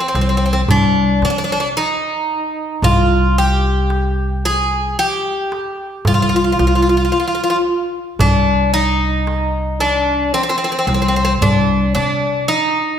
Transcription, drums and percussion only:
0.15 darbuka tek
0.68 darbuka dum
1.22 darbuka tek
2.83 darbuka dum
3.90 darbuka tek
4.71 darbuka ka
5.52 darbuka tek
6.05 darbuka dum
6.59 darbuka tek
8.19 darbuka dum
9.27 darbuka tek
10.08 darbuka ka
10.89 darbuka tek
11.42 darbuka dum
11.96 darbuka tek

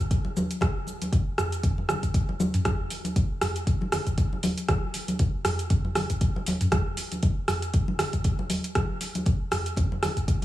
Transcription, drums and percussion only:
0.00 cabasa
0.11 kick, closed hi-hat, cabasa
0.25 muted conga
0.37 high conga, cabasa
0.51 closed hi-hat, cabasa
0.61 kick, cross-stick, closed hi-hat, muted conga, high conga, low conga, cabasa
0.87 muted conga, cabasa
1.02 closed hi-hat, high conga, cabasa
1.13 kick, closed hi-hat, muted conga, cabasa
1.38 cross-stick, closed hi-hat, mid tom, muted conga, cabasa
1.52 closed hi-hat, cabasa
1.63 kick, closed hi-hat, mid tom, cabasa
1.78 muted conga
1.89 cross-stick, high conga, low conga, cabasa
2.03 kick, closed hi-hat, muted conga, cabasa
2.14 kick, closed hi-hat, cabasa
2.29 muted conga
2.40 high conga, cabasa
2.54 closed hi-hat, mid tom, cabasa
2.65 kick, cross-stick, closed hi-hat, muted conga, high conga, cabasa
2.90 open hi-hat, muted conga, cabasa
3.04 closed hi-hat, high conga, cabasa
3.16 kick, closed hi-hat, muted conga, cabasa
3.41 cross-stick, mid tom, open hi-hat, muted conga, cabasa
3.56 closed hi-hat, cabasa
3.67 kick, closed hi-hat, cabasa
3.81 muted conga, high conga
3.92 cross-stick, open hi-hat, low conga, cabasa
4.07 kick, closed hi-hat, muted conga, cabasa
4.18 kick, closed hi-hat, cabasa
4.33 muted conga
4.43 open hi-hat, high conga, cabasa
4.58 closed hi-hat, cabasa
4.68 kick, cross-stick, closed hi-hat, muted conga, high conga, low conga, cabasa
4.94 open hi-hat, muted conga, cabasa
5.08 closed hi-hat, high conga, cabasa
5.19 kick, closed hi-hat, muted conga, cabasa
5.45 cross-stick, mid tom, open hi-hat, muted conga, cabasa
5.59 closed hi-hat, cabasa
5.70 kick, closed hi-hat, mid tom, cabasa
5.85 muted conga
5.95 cross-stick, open hi-hat, high conga, low conga, cabasa
6.10 kick, closed hi-hat, muted conga, cabasa
6.21 kick, closed hi-hat, cabasa
6.36 muted conga
6.46 open hi-hat, high conga, cabasa
6.61 closed hi-hat, mid tom, cabasa
6.72 kick, cross-stick, closed hi-hat, muted conga, high conga, cabasa
6.97 open hi-hat, muted conga, cabasa
7.12 closed hi-hat, high conga, cabasa
7.23 kick, closed hi-hat, muted conga, cabasa
7.48 cross-stick, mid tom, open hi-hat, muted conga, cabasa
7.62 closed hi-hat, cabasa
7.74 kick, closed hi-hat, cabasa
7.88 muted conga, high conga
7.99 cross-stick, open hi-hat, low conga, cabasa
8.13 kick, closed hi-hat, muted conga, cabasa
8.24 kick, closed hi-hat, cabasa
8.39 muted conga
8.50 open hi-hat, high conga, cabasa
8.64 closed hi-hat, cabasa
8.75 kick, cross-stick, closed hi-hat, muted conga, high conga, low conga, cabasa
9.01 open hi-hat, muted conga, cabasa
9.15 closed hi-hat, high conga, cabasa
9.26 kick, closed hi-hat, muted conga, cabasa
9.51 cross-stick, mid tom, open hi-hat, muted conga, cabasa
9.66 closed hi-hat, cabasa
9.77 kick, closed hi-hat, mid tom, low conga, cabasa
9.92 muted conga
10.03 cross-stick, open hi-hat, high conga, low conga, cabasa
10.17 kick, closed hi-hat, muted conga, cabasa
10.28 kick, closed hi-hat, cabasa

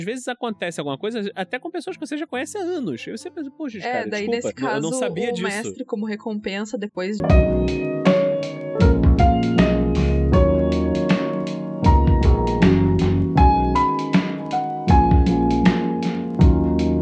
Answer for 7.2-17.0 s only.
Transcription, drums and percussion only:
7.30 kick, closed hi-hat
7.68 closed hi-hat
8.05 finger snap, snare, closed hi-hat
8.43 closed hi-hat
8.80 kick, closed hi-hat
9.04 kick
9.19 kick, closed hi-hat
9.43 closed hi-hat
9.58 finger snap, snare, closed hi-hat
9.95 snare, open hi-hat
10.33 kick, closed hi-hat
10.72 closed hi-hat
10.95 closed hi-hat
11.09 finger snap, snare, closed hi-hat
11.47 closed hi-hat
11.84 kick, closed hi-hat
12.07 kick
12.23 kick, closed hi-hat
12.47 closed hi-hat
12.62 finger snap, snare, closed hi-hat
12.99 snare, closed hi-hat
13.37 kick, closed hi-hat
13.76 closed hi-hat
13.99 closed hi-hat
14.13 finger snap, snare, closed hi-hat
14.51 closed hi-hat
14.88 kick, closed hi-hat
15.11 kick
15.26 closed hi-hat
15.51 closed hi-hat
15.65 finger snap, snare, closed hi-hat
16.03 snare, closed hi-hat
16.41 kick, closed hi-hat
16.79 closed hi-hat

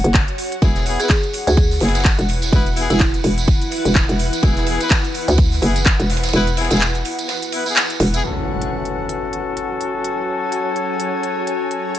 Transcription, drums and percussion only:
0.04 closed hi-hat
0.14 kick, snare, clap, ride
0.28 closed hi-hat
0.38 open hi-hat, ride
0.52 closed hi-hat
0.62 kick, ride, tambourine
0.76 snare, closed hi-hat, tambourine
0.86 open hi-hat, ride
1.00 closed hi-hat, tambourine
1.09 kick, snare, clap, ride, tambourine
1.23 closed hi-hat, ride, tambourine
1.34 open hi-hat, ride
1.47 closed hi-hat, tambourine
1.57 kick, ride, tambourine
1.71 snare, open hi-hat, tambourine
1.80 snare, open hi-hat, ride
1.88 snare, ride
1.95 snare, closed hi-hat, ride, tambourine
2.00 snare, ride
2.05 kick, snare, clap, ride
2.19 closed hi-hat, tambourine
2.29 open hi-hat, ride
2.42 snare, closed hi-hat, tambourine
2.53 kick, ride, tambourine
2.66 closed hi-hat, ride, tambourine
2.76 open hi-hat, ride
2.90 closed hi-hat, tambourine
2.99 kick, snare, clap, ride, tambourine
3.14 closed hi-hat, tambourine
3.24 open hi-hat, ride
3.38 closed hi-hat, tambourine
3.48 kick, ride, tambourine
3.62 closed hi-hat, tambourine
3.72 open hi-hat, ride
3.85 closed hi-hat, tambourine
3.95 kick, snare, clap, ride
4.09 closed hi-hat, tambourine
4.19 open hi-hat, ride
4.33 closed hi-hat, tambourine
4.43 kick, ride, tambourine
4.57 snare, closed hi-hat, tambourine
4.66 open hi-hat, ride
4.81 closed hi-hat, tambourine
4.90 kick, snare, clap, ride, tambourine
5.04 closed hi-hat, ride, tambourine
5.15 open hi-hat, ride
5.28 closed hi-hat, tambourine
5.38 kick, ride, tambourine
5.51 snare, open hi-hat, tambourine
5.62 open hi-hat, ride
5.76 closed hi-hat, tambourine
5.85 kick, snare, clap, ride
5.99 closed hi-hat, tambourine
6.10 snare, open hi-hat, ride
6.16 snare, ride
6.23 snare, closed hi-hat, ride, tambourine
6.28 snare, ride
6.33 ride, tambourine
6.47 closed hi-hat, ride, tambourine
6.57 snare, open hi-hat, ride
6.64 snare, ride
6.70 snare, closed hi-hat, ride, tambourine
6.76 snare, ride
6.81 snare, clap, ride, tambourine
6.95 closed hi-hat, tambourine
7.05 open hi-hat, ride
7.19 closed hi-hat, tambourine
7.28 snare, ride, tambourine
7.42 closed hi-hat, tambourine
7.52 open hi-hat, ride
7.66 open hi-hat, tambourine
7.76 snare, clap, ride, tambourine
7.90 closed hi-hat, tambourine
8.00 open hi-hat, ride
8.14 closed hi-hat, tambourine
8.62 closed hi-hat
8.85 closed hi-hat
9.09 closed hi-hat
9.33 closed hi-hat
9.57 closed hi-hat
9.81 closed hi-hat
10.04 closed hi-hat
10.52 closed hi-hat
10.76 closed hi-hat
11.00 closed hi-hat
11.23 closed hi-hat
11.47 closed hi-hat
11.71 closed hi-hat
11.95 closed hi-hat

